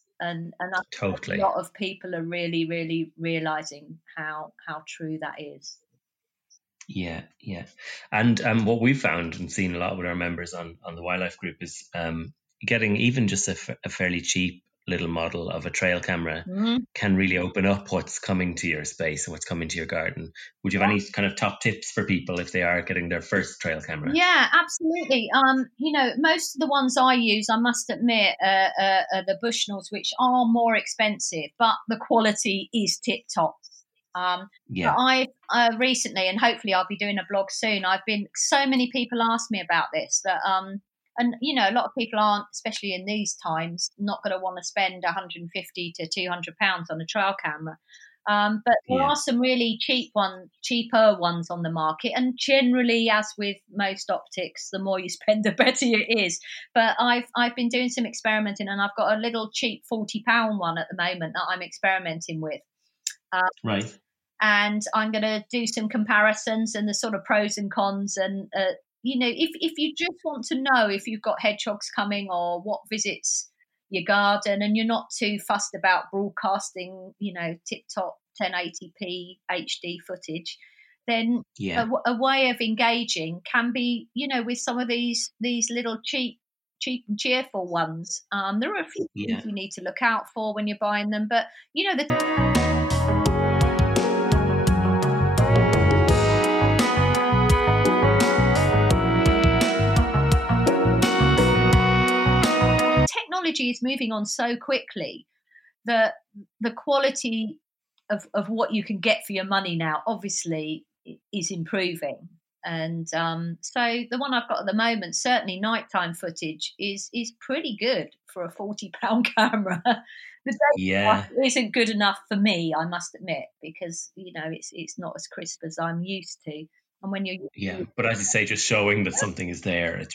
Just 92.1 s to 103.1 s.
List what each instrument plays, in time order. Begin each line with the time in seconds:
Already playing: grand piano D#3 B3 C#4 F#4, tenor saxophone D#4, analog synth pad D#4 C#5 B5
92.20 muted clean electric guitar stroke, closed hi-hat
92.37 fingered electric bass B1, clean electric guitar C#4
92.55 fingered electric bass D#2, clean electric guitar B3, tenor saxophone D#4, snare, closed hi-hat
92.73 muted clean electric guitar stroke
92.90 fingered electric bass E1, tenor saxophone C#4, open hi-hat
93.08 clean electric guitar G#3
93.25 fingered electric bass F#1, grand piano F#3 A#3 C#4 G#4, clean electric guitar F#3, analog synth pad F#4 A#4 G#5, kick, closed hi-hat
93.61 clean electric guitar A#3, kick, closed hi-hat
93.79 fingered electric bass G#1, muted clean electric guitar stroke, kick
93.96 grand piano F#3 A#3 C#4 G#4, muted clean electric guitar stroke, snare, closed hi-hat
94.04 grand piano A#4
94.32 fingered electric bass F#1, clean electric guitar G#3, kick, closed hi-hat
94.50 clean electric guitar F#3
94.67 fingered electric bass F#2, muted clean electric guitar stroke, kick, closed hi-hat, high tom
94.85 clean electric guitar F#3
95.02 clean electric guitar G#3, closed hi-hat, mid tom
95.20 fingered electric bass F#1
95.37 fingered electric bass A#1, tenor saxophone C#4, grand piano A#4 D#5, muted clean electric guitar stroke, closed hi-hat, mid tom
95.55 clean electric guitar A#3, grand piano G#4 C#5, mid tom
95.72 fingered electric bass F#1, clean electric guitar G#3, grand piano E4 A#4, closed hi-hat, floor tom
95.90 grand piano D#4 G#4, floor tom
96.07 fingered electric bass G#1, grand piano F#3 B3 D#4 G#4, clean electric guitar G#3, tenor saxophone D#4, analog synth pad G#4 F#5 B5, kick, closed hi-hat, crash
96.44 muted clean electric guitar stroke, closed hi-hat
96.61 fingered electric bass G#1, clean electric guitar C#4
96.79 tenor saxophone B3, muted clean electric guitar stroke, snare, closed hi-hat, tambourine
96.97 fingered electric bass F#1, clean electric guitar B3
97.14 clean electric guitar B3, closed hi-hat
97.32 fingered electric bass B1
97.50 tenor saxophone B3, kick, closed hi-hat
97.67 fingered electric bass G#1, clean electric guitar D#4
97.84 grand piano F#3 B3 D#4 G#4, muted clean electric guitar stroke, closed hi-hat
98.02 fingered electric bass G#1, clean electric guitar C#4, tenor saxophone C#4
98.20 clean electric guitar B3, snare, closed hi-hat, tambourine
98.38 fingered electric bass B1, muted clean electric guitar stroke
98.55 fingered electric bass F#1, tenor saxophone D#4, open hi-hat
98.73 fingered electric bass G#1, clean electric guitar G#3
98.90 fingered electric bass A#1, grand piano F#3 C#4 E4 A#4, clean electric guitar F#3, tenor saxophone E4, analog synth pad A#4 E6, kick, closed hi-hat
99.26 clean electric guitar G#3, kick, closed hi-hat
99.43 fingered electric bass A#1, muted clean electric guitar stroke, kick
99.61 muted clean electric guitar stroke, snare, closed hi-hat, tambourine
99.79 fingered electric bass G#1
99.96 clean electric guitar A#3, kick, closed hi-hat
100.14 fingered electric bass C#2, clean electric guitar G#3
100.32 muted clean electric guitar stroke, kick, closed hi-hat
100.49 fingered electric bass A#1, clean electric guitar A#3
100.66 grand piano F#3 C#4 E4 A#4, clean electric guitar F#3, closed hi-hat
100.85 fingered electric bass A#1
101.02 tenor saxophone F#4, muted clean electric guitar stroke, snare, closed hi-hat, tambourine
101.20 fingered electric bass C#2, clean electric guitar A#3
101.37 fingered electric bass B1, grand piano F#3 B3 D#4 A#4, clean electric guitar B3, analog synth pad B3 A#5 D#6, open hi-hat
101.55 fingered electric bass A#1
101.72 fingered electric bass B1, clean electric guitar B3, tenor saxophone F#4, kick, closed hi-hat
102.08 muted clean electric guitar stroke, closed hi-hat
102.26 fingered electric bass B1, clean electric guitar C#4
102.43 tenor saxophone D#4, muted clean electric guitar stroke, snare, closed hi-hat, tambourine
102.61 fingered electric bass A#1, clean electric guitar B3
102.79 clean electric guitar B3, closed hi-hat
102.96 fingered electric bass C#2